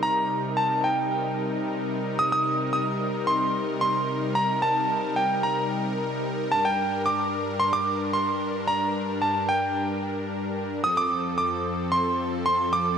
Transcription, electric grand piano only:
\new Staff \with { instrumentName = "Electric grand piano" } { \time 4/4 \key c \dorian \tempo 4 = 111 bes''4 a''8 g''4 r4. | ees'''16 ees'''8. ees'''4 c'''4 c'''4 | bes''8 a''4 g''8 bes''4 r4 | a''16 g''8. d'''4 c'''16 d'''8. c'''4 |
bes''4 a''8 g''4 r4. | ees'''16 d'''8. d'''4 c'''4 c'''8 d'''8 | }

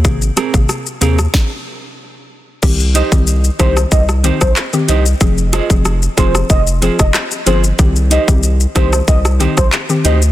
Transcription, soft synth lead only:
\new Staff \with { instrumentName = "Soft synth lead" } { \time 4/4 \key aes \lydian \tempo 4 = 93 r1 | \key c \minor r8 ees''16 r8. c''8 ees''16 r8 c''16 r8 ees''16 r16 | r8 ees''16 r8. c''8 ees''16 r8 ees''16 r8 c''16 r16 | r8 ees''16 r8. c''8 ees''16 r8 c''16 r8 ees''16 r16 | }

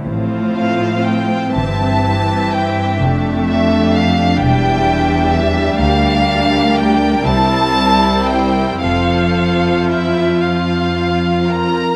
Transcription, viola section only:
\new Staff \with { instrumentName = "Viola section" } { \time 6/8 \key f \major \tempo 4. = 40 << { c'2. | d'2. | d'4. e'4. | f'2. | } \\ { f4. e4. | a4. g4.~ | g4. g4. | f2. | } >> }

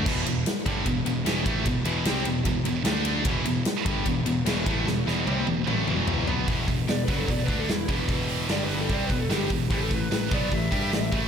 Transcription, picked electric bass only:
\new Staff \with { instrumentName = "Picked electric bass" } { \clef bass \time 4/4 \key e \minor \tempo 4 = 149 e,,8 e,,8 r8 g,,8 e,,8 e,,8 e,,8 a,,8 | e,,8 e,,8 c,8 e,,8 e,,8 e,,8 d,4 | e,,8 e,,8 r8 g,,8 e,,8 e,,8 e,,8 a,,8 | e,,8 e,,8 c,8 e,,8 a,,8 e,,4 b,,8 |
e,,8 e,,8 e,,8 fis,,8 e,,8 d,8 e,,8 e,,8~ | e,,4 g,,4 c,8 e,,8 g,,8 e,,8 | a,,8 a,,8 a,,8 b,,8 a,,8 g,8 a,,8 a,,8 | }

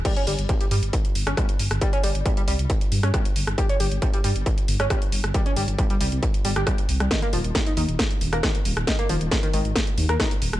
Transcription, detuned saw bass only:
\new Staff \with { instrumentName = "Detuned saw bass" } { \clef bass \time 4/4 \tempo 4 = 136 r8 g,,16 g,,16 r8 g,16 g,,16 r8 g,,16 g,,16 r8 g,,16 g,,16 | r8 g,,16 g,,16 r8 c,16 c,16 r8 g,16 g,16 r8 g,,16 g,,16 | r8 g,,16 g,,16 r8 g,16 g,,16 r8 g,,16 g,,16 r8 g,,16 g,,16 | r8 g,,16 g,,16 r8 c,16 c,16 r8 g,,16 g,,16 r8 c,16 c,16 |
r8 ees,,16 ees,,16 r8 ees,16 ees,,16 r8 ees,,16 ees,,16 r8 ees,,16 ees,,16 | r8 ees,,16 ees,,16 r8 aes,,16 aes,,16 r8 ees,16 ees,16 r8 ees,,16 ees,,16 | }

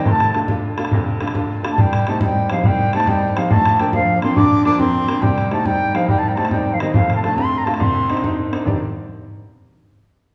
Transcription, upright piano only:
\new Staff \with { instrumentName = "Upright piano" } { \time 12/8 \key c \dorian \tempo 4. = 139 <f,, f,>4 <a d' f'>8 <a d' f'>4 <a d' f'>8 <f,, f,>4 <a d' f'>8 <a d' f'>4 <a d' f'>8 | c,4 <g c' ees'>8 <g c' ees'>4 <g c' ees'>8 c,4 <g c' ees'>8 <g c' ees'>4 <g c' ees'>8 | <bes,, bes,>4 <f bes d'>8 <f bes d'>4 <f bes d'>8 <bes,, bes,>4 <f bes d'>8 <f bes d'>4 <f bes d'>8 | <c, c>4 <g c' ees'>8 <g c' ees'>4 <g c' ees'>8 <c, c>4 <g c' ees'>8 <g c' ees'>4 <g c' ees'>8 |
<f,, f,>4 <a d' f'>8 <a d' f'>4 <a d' f'>8 c,4 <c' d' ees'>8 <c' d' ees'>4 <c' d' ees'>8 | <c, g, ees c' g' d''>8 r1 r4. | }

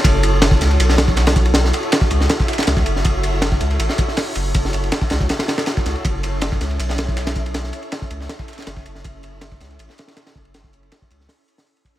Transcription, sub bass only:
\new Staff \with { instrumentName = "Sub bass" } { \clef bass \time 4/4 \key fis \minor \tempo 4 = 160 fis,,4. cis,8 b,,2~ | b,,8 r4 cis,8 r4 cis,8 fis,,8~ | fis,,4. cis,8 a,,8 r4 fis,,8~ | fis,,4 r8 cis,8 r4. cis,8 |
fis,,4. cis,8 b,,2~ | b,,8 r4 cis,8 r4 fis,,8 fis,,8~ | fis,,4. cis,8 a,,8 r4 fis,,8~ | fis,,4 r8 cis,8 r2 | }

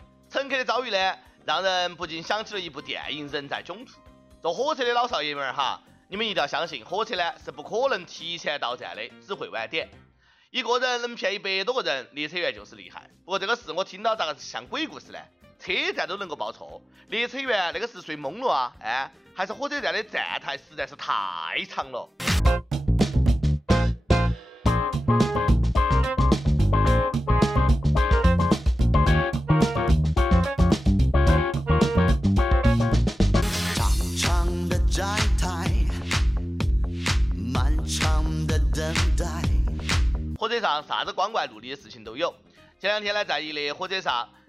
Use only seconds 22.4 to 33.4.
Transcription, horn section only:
\new Staff \with { instrumentName = "Horn section" } { \time 4/4 \key bes \major \tempo 4 = 109 <aes f' c''>16 r2 <aes f' c''>8 r16 <aes f' c''>8 r8 | <c' c''>8 r16 <aes aes'>8. r8. <bes bes'>16 <c' c''>16 r4 r16 | <c' c''>8 r16 <aes aes'>8. r8. <bes bes'>16 <c' c''>16 r4 r16 | <des' des''>8 r16 <bes bes'>8. r8. <c' c''>16 <des' des''>16 r4 r16 |
<des' des''>8 r16 <bes bes'>8. r8. <c' c''>16 <des' des''>16 r4 r16 | }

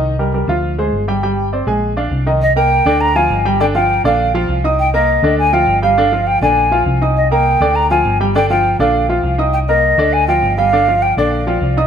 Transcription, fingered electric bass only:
\new Staff \with { instrumentName = "Fingered electric bass" } { \clef bass \time 4/4 \key c \minor \tempo 4 = 202 c,4. d,4. g,,4~ | g,,4. bes,,4. c,4~ | c,4. d,4. g,,4~ | g,,4. bes,,4. c,4~ |
c,4. d,4. g,,4~ | g,,4. bes,,4. c,4~ | c,4. d,4. g,,4~ | g,,4. bes,,4. c,4~ |
c,4. d,4. g,,4~ | g,,4. bes,,4. c,4 | }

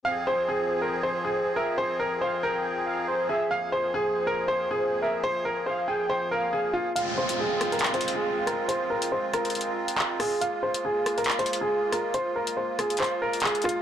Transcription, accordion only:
\new Staff \with { instrumentName = "Accordion" } { \time 4/4 \key f \minor \tempo 4 = 139 << { <f, f aes'>1~ | <f, f aes'>1~ | <f, f aes'>1~ | <f, f aes'>1 |
<aes f'>1~ | <aes f'>1~ | <aes f'>1~ | <aes f'>1 | } \\ { c'1~ | c'1 | bes1~ | bes1 |
c'1~ | c'1 | bes1~ | bes1 | } >> }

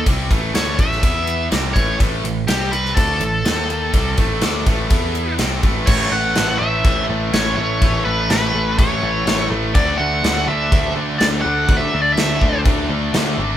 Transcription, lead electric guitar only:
\new Staff \with { instrumentName = "Lead electric guitar" } { \time 4/4 \key e \mixolydian \tempo 4 = 124 r4 cis''8 e''4. r8 cis''8 | r4 g'8 b'8 a'2~ | a'2. r4 | \key d \major cis''8 fis''4 e''4 r8 cis''8 cis''8~ |
cis''8 b'8 b'4 cis''4. r8 | d''8 fis''4 e''4 r8 d''8 fis''8~ | fis''16 e''8 d''16 e''4 r2 | }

